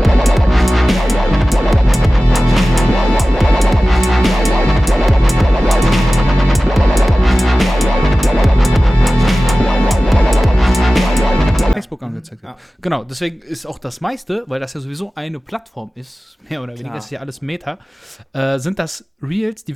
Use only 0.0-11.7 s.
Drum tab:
HH |--x---x---x---x-|--x---x---x---x-|--x---x---x---x-|--x---xx--x---x-|
CP |--------x-------|--------x-------|--------x-------|--------x-------|
SD |-----o--o-------|-------oo-------|-----o--o-------|-------oo-------|
BD |o--o---------o--|o--o----------o-|o--o---------o--|o--o----------o-|

HH |--x---x---x---x-|--x---x---x---x-|--x---x---x---x-|
CP |--------x-------|--------x-------|--------x-------|
SD |-----o--o-------|-------oo-------|-----o--o-------|
BD |o--o---------o--|o--o----------o-|o--o---------o--|